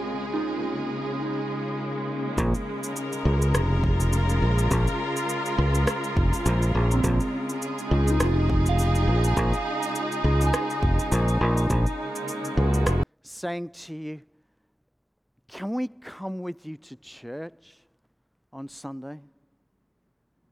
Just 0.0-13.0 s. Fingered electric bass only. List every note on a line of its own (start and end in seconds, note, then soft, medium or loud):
0.00 2.35 A#1 medium
2.38 2.52 A#1 loud
3.25 3.51 C#2 medium
3.55 4.39 F1 medium
4.42 4.68 A#1 medium
4.71 4.85 A#1 loud
5.58 5.84 C#2 medium
6.17 6.31 F1 medium
6.46 6.72 A#1 loud
6.75 7.01 A#1 medium
7.04 7.18 A#1 loud
7.91 8.17 C#2 medium
8.20 9.05 F1 medium
9.08 9.34 A#1 medium
9.37 9.51 A#1 loud
10.24 10.50 C#2 medium
10.82 10.97 F1 medium
11.12 11.38 A#1 loud
11.41 11.67 A#1 medium
11.70 11.84 A#1 loud
12.57 12.83 C#2 medium
12.87 13.03 F1 medium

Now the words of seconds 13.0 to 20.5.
saying to you, Can we come with you to church on Sunday?